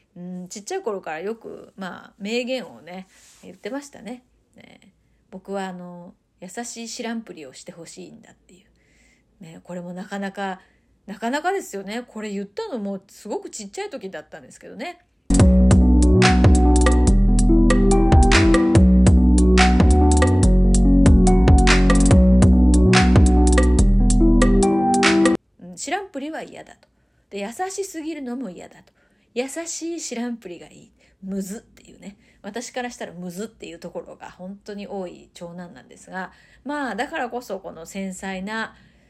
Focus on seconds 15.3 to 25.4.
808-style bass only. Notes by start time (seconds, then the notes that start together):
15.40 B1
15.71 B1
16.13 B2
16.29 B1
16.44 B1
17.07 E1
18.12 E1
18.33 G2
18.44 E1
18.75 B1
19.07 B1
19.80 D2
20.22 F#2
20.43 F#1
21.06 E1
21.37 A#1
21.48 F#1
22.11 B1
22.42 B1
22.84 B2
23.00 B1
23.16 B1
23.79 E1